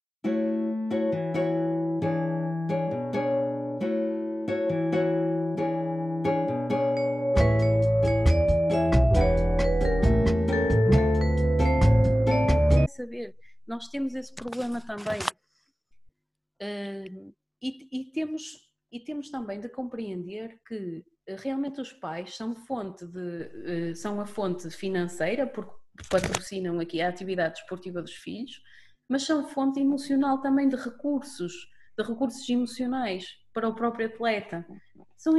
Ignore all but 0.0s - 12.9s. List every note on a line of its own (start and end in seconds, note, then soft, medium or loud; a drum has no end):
0.24 1.11 A3 medium
0.24 0.68 E4 soft
0.24 0.68 F#4 soft
0.24 0.69 C#5 soft
0.90 1.32 E4 soft
0.90 1.32 F#4 medium
0.90 1.32 C#5 medium
1.12 1.99 E3 medium
1.34 1.98 E4 medium
1.34 1.98 F#4 medium
1.34 1.99 C#5 medium
2.02 2.89 E3 medium
2.02 2.46 D4 soft
2.02 2.46 G#4 soft
2.02 2.47 C#5 soft
2.69 3.10 D4 medium
2.69 3.10 G#4 medium
2.69 3.10 C#5 medium
2.91 3.78 B2 medium
3.13 3.76 D4 medium
3.13 3.77 G#4 medium
3.13 3.77 C#5 medium
3.80 4.67 A3 medium
3.80 4.44 E4 soft
3.80 4.44 F#4 soft
3.80 4.44 C#5 soft
4.48 4.88 E4 medium
4.48 4.88 F#4 medium
4.48 4.89 C#5 medium
4.69 5.56 E3 medium
4.92 5.55 E4 medium
4.92 5.55 F#4 medium
4.92 5.55 C#5 medium
5.57 6.45 E3 medium
5.57 6.21 D4 soft
5.57 6.21 G#4 soft
5.57 6.22 C#5 soft
6.24 6.66 D4 soft
6.24 6.66 G#4 medium
6.24 6.66 C#5 medium
6.48 7.35 B2 medium
6.70 7.33 D4 medium
6.70 7.33 G#4 medium
6.70 7.33 C#5 medium
6.97 7.40 C#5 medium
7.34 8.21 A1 medium
7.34 8.23 A3 soft
7.34 7.80 E4 soft
7.34 9.09 G#4 soft
7.34 7.80 G#4 soft
7.34 9.11 B4 soft
7.34 7.80 C#5 medium
7.34 kick medium
7.34 cross-stick medium
7.34 closed hi-hat medium
7.38 7.59 B4 medium
7.38 9.13 E5 medium
7.38 9.12 C#6 soft
7.59 8.02 C#5 medium
7.59 closed hi-hat soft
7.82 closed hi-hat soft
8.02 8.66 E4 medium
8.02 8.66 G#4 medium
8.02 kick soft
8.02 closed hi-hat soft
8.08 8.28 C#5 medium
8.25 8.46 E2 medium
8.25 9.12 E3 soft
8.25 kick medium
8.25 cross-stick medium
8.25 closed hi-hat medium
8.30 8.69 D5 medium
8.48 8.89 E2 medium
8.48 closed hi-hat soft
8.70 8.98 E4 medium
8.70 8.99 G#4 medium
8.70 8.99 C#5 medium
8.70 9.18 E5 medium
8.70 closed hi-hat soft
8.92 9.14 B1 loud
8.92 kick soft
8.92 cross-stick medium
8.92 closed hi-hat soft
9.11 9.99 E1 medium
9.11 10.01 E3 soft
9.11 9.98 G4 soft
9.11 9.59 G4 soft
9.11 10.01 B4 soft
9.11 kick medium
9.11 closed hi-hat medium
9.15 9.59 D4 soft
9.15 10.02 D4 soft
9.15 9.59 B4 medium
9.15 10.03 F#5 medium
9.21 9.63 C#5 medium
9.37 closed hi-hat soft
9.59 cross-stick medium
9.59 closed hi-hat soft
9.64 9.84 B4 medium
9.81 10.44 C#4 medium
9.81 10.44 G4 medium
9.81 kick soft
9.81 closed hi-hat soft
9.85 10.52 A#4 medium
9.99 10.24 A1 medium
9.99 10.90 A3 medium
9.99 10.89 A#3 soft
9.99 10.89 G4 soft
9.99 kick medium
9.99 closed hi-hat medium
10.04 10.91 C#5 soft
10.04 10.92 E5 soft
10.26 10.67 E2 medium
10.26 cross-stick medium
10.26 closed hi-hat soft
10.47 10.77 C#4 medium
10.47 10.77 G4 medium
10.47 10.77 A#4 medium
10.47 closed hi-hat soft
10.53 10.96 A4 medium
10.70 10.92 A1 medium
10.70 kick soft
10.70 closed hi-hat soft
10.88 11.77 D2 medium
10.88 11.79 D3 soft
10.88 11.55 C4 soft
10.88 12.64 F4 soft
10.88 12.66 A4 soft
10.88 cross-stick medium
10.88 closed hi-hat medium
10.92 12.67 C4 soft
10.92 11.56 F4 soft
10.92 11.55 A4 medium
10.92 12.68 E5 medium
10.92 kick medium
10.98 11.18 A4 medium
11.14 closed hi-hat soft
11.21 11.60 B4 medium
11.37 closed hi-hat soft
11.59 12.22 C4 medium
11.59 12.22 F4 medium
11.59 12.22 A4 medium
11.59 kick soft
11.59 closed hi-hat soft
11.65 12.31 C5 medium
11.81 12.02 A1 medium
11.81 12.69 A2 soft
11.81 kick medium
11.81 cross-stick medium
11.81 closed hi-hat medium
12.04 12.46 A1 medium
12.04 closed hi-hat soft
12.26 12.55 C4 medium
12.26 12.55 F4 medium
12.26 12.55 A4 medium
12.26 closed hi-hat soft
12.31 12.74 D5 medium
12.48 12.70 D2 loud
12.48 kick soft
12.48 cross-stick medium
12.48 closed hi-hat soft
12.70 12.87 C#2 medium
12.70 12.87 C#3 soft
12.70 12.87 E3 soft
12.70 12.87 B3 medium
12.70 12.87 D#4 soft
12.70 12.87 G#4 soft
12.70 12.87 B4 soft
12.70 kick medium
12.70 closed hi-hat medium
12.74 12.87 D#5 soft
12.74 12.87 D#5 medium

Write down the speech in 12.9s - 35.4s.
saber. Nós temos esse problema também. Uh, e, e, temos, e temos também de compreender que eh, realmente os pais são fonte de uh, são a fonte financeira porque patrocinam aqui a atividade esportiva dos filhos mas são fonte emocional também de recursos, de recursos emocionais para o próprio atleta. São